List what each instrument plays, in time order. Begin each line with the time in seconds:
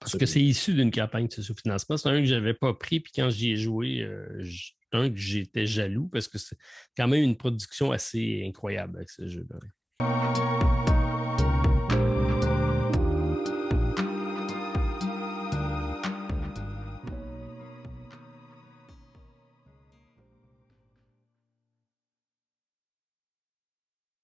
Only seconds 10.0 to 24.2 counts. Already playing: tine electric piano B2 A#3 D#4 C#5 F5 A#5, steel-string acoustic guitar B3 D#4 A#4, string section A#4 G5 A#5 C#6
10.35 steel-string acoustic guitar C#5, closed hi-hat
10.61 kick
10.87 steel-string acoustic guitar D#4, kick, closed hi-hat
11.38 analog synth bass C#2, steel-string acoustic guitar A#4, closed hi-hat
11.64 kick
11.88 analog synth bass A#1, tine electric piano A#2 G#3 D4 G4, steel-string acoustic guitar A#2, string section C5 G5 A#5 D6, clap, closed hi-hat
11.93 tine electric piano C5
12.16 analog synth bass C2
12.42 analog synth bass D2, steel-string acoustic guitar D4, closed hi-hat
12.90 analog synth bass D#2, tine electric piano D4 D#4, kick, closed hi-hat
12.94 tine electric piano F4, string section A#4 F5 D#6
12.99 tine electric piano G4
13.45 steel-string acoustic guitar D4, closed hi-hat
13.71 analog synth bass A#1, kick
13.97 steel-string acoustic guitar G3, clap, closed hi-hat
14.49 steel-string acoustic guitar F4, closed hi-hat
14.75 kick
15.00 steel-string acoustic guitar G3, closed hi-hat
15.52 analog synth bass D2, steel-string acoustic guitar D4, closed hi-hat
16.04 steel-string acoustic guitar G3, clap, closed hi-hat
16.29 analog synth bass D2, kick
16.55 analog synth bass G#1, steel-string acoustic guitar D4, closed hi-hat
17.03 analog synth bass B1, tine electric piano B2 A#3, steel-string acoustic guitar B2, kick
17.07 tine electric piano D#4, string section C#5 A#5 B5 D#6
17.12 tine electric piano C#5
17.59 steel-string acoustic guitar A#3
17.85 analog synth bass B1, kick
18.11 steel-string acoustic guitar D#3, clap
18.62 steel-string acoustic guitar B3
18.88 steel-string acoustic guitar C#4, kick
19.14 steel-string acoustic guitar D#3, kick
19.66 analog synth bass C#2, steel-string acoustic guitar G#3
19.92 steel-string acoustic guitar A#3
20.16 analog synth bass A#1, tine electric piano A#2 G#3 D4 G4, steel-string acoustic guitar A#2, string section C5 G5 A#5 D6
20.21 tine electric piano C5
20.44 analog synth bass C2
20.69 analog synth bass G#1, steel-string acoustic guitar D4, snare
20.97 snare